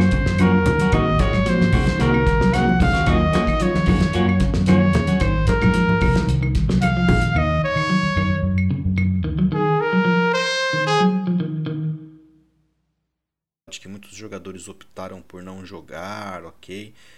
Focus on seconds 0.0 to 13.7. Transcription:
Already playing: trumpet C5
0.00 snare
0.11 clean electric guitar C#3, muted clean electric guitar stroke, kick, closed hi-hat
0.25 fingered electric bass F#2, snare
0.39 reed electric piano F#3 C#4 F4, clean electric guitar A#3 C#4 F#4, trumpet A#4, closed hi-hat, high conga, claves
0.65 fingered electric bass C#2, clean electric guitar D#3, muted clean electric guitar stroke, closed hi-hat, high conga, low conga
0.79 clean electric guitar F#3 C#4 F#4, closed hi-hat
0.92 fingered electric bass G#1, clean electric guitar D#3 G#3 F#4, reed electric piano A#3 C4 F#4, trumpet D#5, muted clean electric guitar stroke, kick, closed hi-hat, claves
1.08 muted clean electric guitar stroke
1.19 clean electric guitar D#3 G#3 C4 F#4, trumpet C#5, kick, snare, closed hi-hat, high conga
1.33 fingered electric bass G#2, clean electric guitar F#3, muted clean electric guitar stroke, kick, snare, claves
1.46 clean electric guitar F3, reed electric piano A#3 C4 F#4, trumpet C5, muted clean electric guitar stroke, snare, closed hi-hat, high conga
1.60 muted fingered electric bass stroke, snare, high conga
1.72 fingered electric bass C2, clean electric guitar D#3 G#3 C4 F#4, kick, open hi-hat, high conga, low conga, claves
1.87 clean electric guitar D#3, snare, closed hi-hat
1.99 fingered electric bass C2, clean electric guitar D#3 G#3 C4 F#4, reed electric piano A#3 C4 F#4, trumpet A#4, snare, closed hi-hat, high conga
2.14 clean electric guitar D#3, claves
2.26 muted clean electric guitar stroke, kick, snare, closed hi-hat
2.38 fingered electric bass C2, clean electric guitar F#3, snare
2.53 clean electric guitar D#3 G#3 C4 F#4, reed electric piano A#3 C4 F#4, trumpet F#5, snare, closed hi-hat, high conga, claves
2.67 clean electric guitar F3, muted clean electric guitar stroke, high conga
2.79 fingered electric bass C#2, clean electric guitar D#3, trumpet F5, muted clean electric guitar stroke, kick, open hi-hat, high conga, low conga
2.93 clean electric guitar G#3 C4 F#4, snare, closed hi-hat
3.06 fingered electric bass D#2, clean electric guitar D#3 A#3 C#4 F#4, reed electric piano F#3 C#4 F4, trumpet D#5, kick, snare, closed hi-hat, high conga, claves
3.20 muted clean electric guitar stroke
3.33 clean electric guitar A#3 C#4 F#4, snare, closed hi-hat, high conga
3.47 fingered electric bass D#3, kick, snare, claves
3.60 reed electric piano F#3 C#4 F4, clean electric guitar F#3, trumpet C#5, muted clean electric guitar stroke, closed hi-hat, high conga
3.74 muted fingered electric bass stroke, snare, high conga
3.86 fingered electric bass F#2, clean electric guitar D#3 A#3 C#4 F#4, kick, open hi-hat, high conga, low conga, claves
4.01 muted clean electric guitar stroke, snare, closed hi-hat
4.13 fingered electric bass F#2, reed electric piano F#3 C#4 F4, clean electric guitar A#3 C#4 F#4, closed hi-hat
4.29 muted clean electric guitar stroke, claves
4.40 clean electric guitar C#3, muted clean electric guitar stroke, kick, snare, closed hi-hat
4.54 fingered electric bass F#2, snare
4.66 clean electric guitar D#3 A#3 C#4 F#4, reed electric piano F#3 C#4 F4, trumpet C#5, snare, closed hi-hat, high conga, claves
4.82 muted clean electric guitar stroke
4.93 fingered electric bass D#2, clean electric guitar D#3, muted clean electric guitar stroke, snare, closed hi-hat, high conga, low conga
5.07 clean electric guitar F#3 C#4 F#4, closed hi-hat
5.20 fingered electric bass G#1, clean electric guitar D#3, trumpet C5, kick, snare, closed hi-hat, high conga, claves
5.47 trumpet A#4, kick, snare, closed hi-hat, high conga
5.61 fingered electric bass G#2, clean electric guitar F#3, kick, snare, low conga, claves
5.74 clean electric guitar F3, closed hi-hat, high conga
5.88 muted fingered electric bass stroke, high conga
6.01 fingered electric bass C2, kick, open hi-hat, high conga, low conga, claves
6.15 clean electric guitar D#3, snare, closed hi-hat
6.27 fingered electric bass C2, closed hi-hat, high conga
6.42 clean electric guitar D#3, claves
6.55 kick, snare, closed hi-hat
6.68 fingered electric bass C2, clean electric guitar F#3, snare
6.82 trumpet F5, closed hi-hat, high conga, claves
6.97 clean electric guitar F3
7.08 fingered electric bass A#1, clean electric guitar D#3, kick, open hi-hat, high conga, low conga
7.22 closed hi-hat
7.35 fingered electric bass D#2, clean electric guitar D#3, trumpet D#5, claves
7.62 trumpet C#5, muted fingered electric bass stroke
7.76 fingered electric bass D#3, claves
7.90 clean electric guitar F#3
8.03 muted fingered electric bass stroke
8.16 fingered electric bass F#2, clean electric guitar D#3, claves
8.42 fingered electric bass F#2
8.58 claves
8.71 clean electric guitar C#3
8.85 fingered electric bass F#2
8.98 muted clean electric guitar stroke, claves
9.24 fingered electric bass C#2, clean electric guitar D#3
9.39 clean electric guitar F#3
9.52 clean electric guitar D#3, trumpet G#4
9.81 trumpet A#4
9.93 clean electric guitar F#3
10.05 clean electric guitar F3
10.34 trumpet C5
10.73 clean electric guitar D#3
10.87 trumpet G#4
11.00 clean electric guitar F#3
11.27 clean electric guitar F3
11.40 clean electric guitar D#3
11.66 clean electric guitar D#3

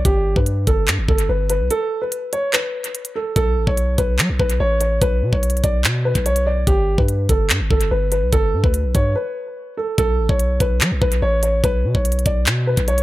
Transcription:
0.05 808-style bass G1, grand piano G4, kick, closed hi-hat
0.36 808-style bass G2, grand piano B4, kick
0.46 closed hi-hat
0.67 808-style bass G1, grand piano A4, kick, closed hi-hat
0.88 808-style bass G2, clap, closed hi-hat
0.98 808-style bass G1
1.08 808-style bass G1, grand piano A4, kick
1.18 closed hi-hat
1.29 808-style bass G1, grand piano B4
1.50 grand piano B4, closed hi-hat
1.60 808-style bass B1
1.71 grand piano A4, closed hi-hat
2.02 grand piano B4
2.12 closed hi-hat
2.33 grand piano C#5, closed hi-hat
2.53 grand piano B4, clap, closed hi-hat
2.84 closed hi-hat
2.95 closed hi-hat
3.05 closed hi-hat
3.16 grand piano A4
3.36 808-style bass B1, grand piano A4, kick, closed hi-hat
3.57 808-style bass A1
3.67 808-style bass B1, grand piano C#5, kick
3.77 closed hi-hat
3.98 808-style bass B1, grand piano B4, kick, closed hi-hat
4.19 808-style bass F#3, clap, closed hi-hat
4.29 808-style bass B1
4.39 808-style bass B1, grand piano B4, kick
4.50 closed hi-hat
4.60 808-style bass A1, grand piano C#5
4.81 grand piano C#5, closed hi-hat
5.02 808-style bass B1, grand piano B4, kick, closed hi-hat
5.22 808-style bass B2
5.33 808-style bass B1, grand piano C#5, kick
5.43 closed hi-hat
5.50 closed hi-hat
5.57 closed hi-hat
5.64 808-style bass B1, grand piano D5, kick, closed hi-hat
5.84 808-style bass B2, clap, closed hi-hat
6.05 grand piano B4
6.15 808-style bass B1, kick, closed hi-hat
6.26 grand piano C#5, closed hi-hat
6.36 closed hi-hat
6.46 grand piano D5
6.67 808-style bass G1, grand piano G4, kick, closed hi-hat
6.98 808-style bass G2, grand piano B4, kick
7.08 closed hi-hat
7.29 808-style bass G1, grand piano A4, kick, closed hi-hat
7.50 808-style bass G2, clap, closed hi-hat
7.60 808-style bass G1
7.70 808-style bass G1, grand piano A4, kick
7.81 closed hi-hat
7.91 808-style bass G1, grand piano B4
8.12 grand piano B4, closed hi-hat
8.22 808-style bass B1
8.33 808-style bass G1, grand piano A4, kick, closed hi-hat
8.53 808-style bass G2
8.64 808-style bass D2, grand piano B4, kick
8.74 closed hi-hat
8.84 808-style bass B1
8.95 808-style bass G2, grand piano C#5, kick, closed hi-hat
9.16 grand piano B4
9.77 grand piano A4
9.98 808-style bass B1, grand piano A4, kick, closed hi-hat
10.19 808-style bass A1
10.29 808-style bass B1, grand piano C#5, kick
10.39 closed hi-hat
10.60 808-style bass B1, grand piano B4, kick, closed hi-hat
10.81 808-style bass F#3, clap, closed hi-hat
10.91 808-style bass B1
11.01 808-style bass B1, grand piano B4, kick
11.12 closed hi-hat
11.22 808-style bass A1, grand piano C#5
11.43 grand piano C#5, closed hi-hat
11.64 808-style bass B1, grand piano B4, kick, closed hi-hat
11.84 808-style bass B2
11.95 808-style bass B1, grand piano C#5, kick
12.05 closed hi-hat
12.12 closed hi-hat
12.19 closed hi-hat
12.26 808-style bass B1, grand piano D5, kick, closed hi-hat
12.46 808-style bass B2, clap, closed hi-hat
12.67 grand piano B4
12.77 808-style bass B1, kick, closed hi-hat
12.88 grand piano C#5, closed hi-hat
12.98 closed hi-hat

